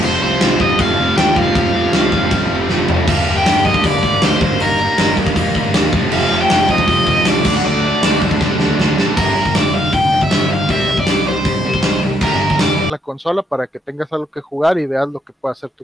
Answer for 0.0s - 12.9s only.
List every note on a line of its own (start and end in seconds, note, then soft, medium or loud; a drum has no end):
0.02 0.18 F1 medium
0.02 0.21 F2 medium
0.02 0.21 C3 loud
0.02 0.23 F3 loud
0.02 0.23 A3 loud
0.02 0.24 C4 loud
0.02 0.22 C5 loud
0.02 crash medium
0.21 0.37 C2 loud
0.21 0.40 F2 medium
0.21 0.40 C3 medium
0.21 0.41 F3 loud
0.21 0.42 A3 medium
0.21 0.42 C4 medium
0.21 0.62 C5 loud
0.40 0.56 C2 loud
0.40 0.59 F2 loud
0.40 0.59 C3 loud
0.40 0.60 F3 loud
0.40 0.61 A3 loud
0.40 0.62 C4 loud
0.40 snare loud
0.40 crash medium
0.59 0.75 F1 medium
0.59 0.78 F2 medium
0.59 0.79 C3 medium
0.59 0.79 F3 medium
0.59 0.80 A3 medium
0.59 0.80 C4 loud
0.59 0.80 D#5 medium
0.59 kick medium
0.79 0.94 F1 medium
0.79 0.96 F2 medium
0.79 0.97 C3 loud
0.79 0.98 F3 medium
0.79 0.98 A3 medium
0.79 0.99 C4 loud
0.79 1.17 F5 loud
0.79 kick loud
0.79 crash medium
0.97 1.13 F1 medium
0.97 1.16 F2 medium
0.97 1.16 C3 medium
0.97 1.17 F3 medium
0.97 1.17 A3 medium
0.97 1.18 C4 medium
1.17 1.32 D#2 medium
1.17 1.35 F2 loud
1.17 1.36 C3 medium
1.17 1.37 F3 loud
1.17 1.37 A3 loud
1.17 1.38 C4 loud
1.17 1.37 G5 medium
1.17 snare loud
1.17 crash medium
1.36 1.51 F1 loud
1.36 1.53 F2 medium
1.36 1.55 C3 medium
1.36 1.56 F3 medium
1.36 1.56 A3 medium
1.36 1.56 C4 medium
1.36 2.66 F5 medium
1.36 kick medium
1.55 1.70 F1 loud
1.55 1.73 F2 loud
1.55 1.74 C3 medium
1.55 1.74 F3 loud
1.55 1.75 A3 loud
1.55 1.75 C4 loud
1.55 kick loud
1.55 crash medium
1.74 1.91 F2 medium
1.74 1.90 F2 medium
1.74 1.93 C3 medium
1.74 1.93 F3 medium
1.74 1.94 A3 medium
1.74 1.94 C4 loud
1.93 2.08 C2 medium
1.93 2.12 F2 loud
1.93 2.12 C3 medium
1.93 2.13 F3 loud
1.93 2.13 A3 loud
1.93 2.14 C4 loud
1.93 snare loud
1.93 crash medium
2.12 2.28 F1 medium
2.12 2.30 F2 medium
2.12 2.31 C3 medium
2.12 2.32 F3 medium
2.12 2.33 A3 loud
2.12 2.33 C4 medium
2.12 kick medium
2.31 2.47 C2 loud
2.31 2.49 F2 medium
2.31 2.50 C3 loud
2.31 2.51 F3 loud
2.31 2.51 A3 medium
2.31 2.52 C4 loud
2.31 kick loud
2.31 crash medium
2.51 2.66 F1 medium
2.51 2.69 F2 medium
2.51 2.70 C3 medium
2.51 2.70 F3 medium
2.51 2.71 A3 medium
2.51 2.71 C4 medium
2.69 2.85 F1 medium
2.69 2.88 F2 medium
2.69 2.89 C3 loud
2.69 2.89 F3 loud
2.69 2.90 A3 loud
2.69 2.90 C4 medium
2.69 snare medium
2.88 3.04 F1 loud
2.88 3.07 F2 medium
2.88 3.08 C3 medium
2.88 3.08 F3 medium
2.88 3.08 A3 medium
2.88 3.08 C4 medium
2.88 floor tom loud
3.07 3.21 G1 loud
3.07 3.27 G2 loud
3.07 3.27 D3 medium
3.07 3.28 G3 loud
3.07 3.28 A#3 loud
3.07 3.29 D4 loud
3.07 3.37 F5 loud
3.07 kick loud
3.07 crash loud
3.26 3.39 G1 medium
3.26 3.46 G2 medium
3.26 3.46 D3 medium
3.26 3.47 G3 loud
3.26 3.48 A#3 medium
3.26 3.47 D4 medium
3.37 3.65 G5 loud
3.46 3.72 G1 loud
3.46 3.65 G2 loud
3.46 3.65 D3 loud
3.46 3.66 G3 loud
3.46 3.66 A#3 medium
3.46 3.67 D4 loud
3.46 snare loud
3.46 open hi-hat medium
3.65 3.82 G2 medium
3.65 3.83 D3 medium
3.65 3.84 G3 medium
3.65 3.84 A#3 medium
3.65 3.85 D4 loud
3.65 3.85 D#5 medium
3.65 kick medium
3.74 kick loud
3.84 3.97 G1 loud
3.84 4.01 G2 medium
3.84 4.02 D3 medium
3.84 4.02 G3 medium
3.84 4.03 A#3 medium
3.84 4.03 D4 medium
3.84 4.24 D5 loud
3.84 kick loud
3.84 open hi-hat medium
4.02 4.16 G1 medium
4.02 4.21 G2 medium
4.02 4.21 D3 medium
4.02 4.22 G3 medium
4.02 4.23 A#3 loud
4.02 4.23 D4 loud
4.02 kick medium
4.22 4.35 D2 loud
4.22 4.40 G2 medium
4.22 4.40 D3 medium
4.22 4.41 G3 medium
4.22 4.41 A#3 medium
4.22 4.41 D4 medium
4.22 4.61 C5 medium
4.22 snare loud
4.22 open hi-hat medium
4.41 4.54 G1 loud
4.41 4.59 G2 loud
4.41 4.60 D#3 medium
4.41 4.60 G3 medium
4.41 4.61 A#3 loud
4.41 4.62 D#4 loud
4.41 kick loud
4.60 4.86 G1 medium
4.60 4.77 G2 loud
4.60 4.78 D#3 loud
4.60 4.79 G3 medium
4.60 4.79 A#3 loud
4.60 4.80 D#4 loud
4.60 5.14 A#4 medium
4.60 open hi-hat medium
4.78 4.96 G2 medium
4.78 4.97 D#3 medium
4.78 4.97 G3 medium
4.78 4.98 A#3 medium
4.78 4.98 D#4 medium
4.97 5.24 G1 medium
4.97 5.15 G2 medium
4.97 5.16 D#3 loud
4.97 5.16 G3 loud
4.97 5.17 A#3 loud
4.97 5.17 D#4 loud
4.97 snare loud
4.97 open hi-hat medium
5.16 5.34 G2 medium
5.16 5.35 D#3 medium
5.16 5.35 G3 medium
5.16 5.35 A#3 medium
5.16 5.36 D#4 medium
5.16 kick medium
5.26 kick medium
5.35 5.49 F2 loud
5.35 5.53 G2 medium
5.35 5.53 D#3 loud
5.35 5.54 G3 medium
5.35 5.55 A#3 medium
5.35 5.55 D#4 medium
5.35 kick medium
5.35 open hi-hat medium
5.54 5.68 G1 medium
5.54 5.72 G2 medium
5.54 5.72 D#3 medium
5.54 5.74 G3 loud
5.54 5.74 A#3 loud
5.54 5.75 D#4 medium
5.54 kick medium
5.73 5.87 D#2 loud
5.73 5.91 G2 medium
5.73 5.92 D#3 medium
5.73 5.93 G3 medium
5.73 5.93 A#3 medium
5.73 5.93 D#4 loud
5.73 snare loud
5.73 open hi-hat medium
5.92 6.06 F1 loud
5.92 6.10 F2 medium
5.92 6.11 C3 loud
5.92 6.11 F3 loud
5.92 6.13 A3 loud
5.92 6.12 C4 loud
5.92 kick loud
6.11 6.25 F1 loud
6.11 6.29 F2 medium
6.11 6.30 C3 loud
6.11 6.30 F3 loud
6.11 6.32 A3 loud
6.11 6.31 C4 loud
6.11 6.40 F5 loud
6.11 crash loud
6.30 6.44 F1 medium
6.30 6.48 F2 medium
6.30 6.49 C3 medium
6.30 6.50 F3 loud
6.30 6.51 A3 medium
6.30 6.51 C4 medium
6.41 6.68 G5 loud
6.50 6.76 F1 medium
6.50 6.68 F2 loud
6.50 6.68 C3 loud
6.50 6.68 F3 loud
6.50 6.70 A3 loud
6.50 6.70 C4 loud
6.50 snare loud
6.50 open hi-hat medium
6.69 6.87 F2 medium
6.69 6.87 C3 medium
6.69 6.88 F3 loud
6.69 6.88 A3 loud
6.69 6.89 C4 medium
6.69 7.27 D#5 loud
6.69 kick medium
6.78 kick medium
6.88 7.01 F1 loud
6.88 7.06 F2 medium
6.88 7.07 C3 medium
6.88 7.07 F3 medium
6.88 7.08 A3 loud
6.88 7.09 C4 loud
6.88 kick medium
6.88 open hi-hat medium
7.07 7.20 F1 medium
7.07 7.25 F2 medium
7.07 7.26 C3 loud
7.07 7.27 F3 loud
7.07 7.27 A3 loud
7.07 7.28 C4 loud
7.07 kick medium
7.25 7.45 C2 medium
7.25 7.45 F2 medium
7.25 7.45 C3 medium
7.25 7.45 F3 loud
7.25 7.46 A3 loud
7.25 7.46 C4 loud
7.25 7.56 D5 medium
7.25 snare loud
7.25 open hi-hat medium
7.45 7.58 D2 loud
7.45 7.63 D3 medium
7.45 7.64 F#3 medium
7.45 7.65 A3 loud
7.45 7.65 D4 loud
7.45 kick loud
7.45 crash loud
7.57 7.65 F#5 medium
7.65 7.91 D2 loud
7.65 7.82 D3 medium
7.65 7.83 F#3 medium
7.65 7.84 A3 loud
7.65 7.84 D4 loud
7.65 8.18 D5 medium
7.83 8.01 D3 medium
7.83 8.02 F#3 medium
7.83 8.03 A3 medium
7.83 8.03 D4 loud
8.02 8.28 D2 medium
8.02 8.20 D3 medium
8.02 8.21 F#3 loud
8.02 8.21 A3 loud
8.02 8.22 D4 loud
8.02 snare loud
8.02 open hi-hat medium
8.21 8.40 D3 medium
8.21 8.40 F#3 medium
8.21 8.41 A3 medium
8.21 8.41 D4 medium
8.21 kick medium
8.31 kick medium
8.41 8.54 C3 medium
8.41 8.59 D3 medium
8.41 8.59 F#3 medium
8.41 8.60 A3 medium
8.41 8.60 D4 medium
8.41 kick loud
8.41 snare medium
8.60 8.73 D2 medium
8.60 8.77 D3 medium
8.60 8.78 F#3 medium
8.60 8.78 A3 loud
8.60 8.79 D4 loud
8.60 snare medium
8.78 8.92 D2 medium
8.78 8.95 D3 medium
8.78 8.96 F#3 medium
8.78 8.97 A3 medium
8.78 8.97 D4 loud
8.78 snare loud
8.96 9.11 A2 loud
8.96 9.15 D3 medium
8.96 9.16 F#3 medium
8.96 9.16 A3 medium
8.96 9.16 D4 medium
8.96 snare medium
9.16 9.52 G1 loud
9.16 9.34 G2 medium
9.16 9.34 D3 medium
9.16 9.35 G3 medium
9.16 9.56 A#4 medium
9.16 kick loud
9.16 crash loud
9.35 9.53 G2 medium
9.35 9.53 D3 medium
9.46 kick medium
9.55 9.90 F1 medium
9.55 9.72 G2 medium
9.55 9.72 D3 medium
9.55 9.74 D5 medium
9.55 snare loud
9.55 open hi-hat medium
9.73 9.91 G2 medium
9.73 9.91 D3 medium
9.73 9.93 F5 medium
9.93 10.28 F1 medium
9.93 10.10 G2 medium
9.93 10.10 D3 medium
9.93 10.22 G5 medium
9.93 kick loud
9.93 open hi-hat medium
10.12 10.29 G2 medium
10.12 10.29 D3 medium
10.21 10.49 E5 loud
10.21 kick medium
10.30 10.48 G2 medium
10.30 10.49 G2 medium
10.30 10.48 D3 medium
10.30 snare loud
10.30 open hi-hat medium
10.49 10.68 G1 medium
10.49 10.67 G2 medium
10.49 10.67 D3 medium
10.49 10.69 F5 loud
10.68 10.87 C2 loud
10.68 10.87 C3 medium
10.68 10.87 G3 medium
10.68 10.88 C4 loud
10.68 10.97 E5 loud
10.68 kick loud
10.68 open hi-hat medium
10.88 11.06 C2 medium
10.88 11.05 C3 medium
10.88 11.06 G3 medium
10.97 11.26 D5 loud
10.97 kick medium
11.06 11.25 C2 medium
11.06 11.24 C3 medium
11.06 11.25 G3 medium
11.06 snare loud
11.06 open hi-hat medium
11.26 11.44 C2 medium
11.26 11.44 C3 medium
11.26 11.44 G3 medium
11.26 12.00 C5 medium
11.45 11.63 C2 medium
11.45 11.63 C3 medium
11.45 11.63 G3 medium
11.45 kick loud
11.45 open hi-hat medium
11.65 11.82 C3 medium
11.65 11.82 G3 medium
11.74 kick medium
11.83 12.01 C2 medium
11.83 12.01 C3 medium
11.83 12.01 G3 medium
11.83 snare loud
11.83 open hi-hat medium
12.02 12.23 C2 medium
12.02 12.20 C3 medium
12.02 12.20 G3 medium
12.21 12.57 G1 loud
12.21 12.39 G2 medium
12.21 12.40 D3 medium
12.21 12.40 G3 loud
12.21 12.58 A#4 loud
12.21 kick loud
12.21 crash medium
12.40 12.58 G2 medium
12.40 12.58 D3 medium
12.50 kick medium
12.59 12.90 F1 medium
12.59 12.77 G2 medium
12.59 12.77 D3 medium
12.59 12.90 D5 loud
12.59 snare loud
12.59 open hi-hat medium
12.79 12.90 G2 medium
12.79 12.90 D3 medium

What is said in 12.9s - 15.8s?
la consola para que tengas algo que jugar y veas lo que puede hacer tu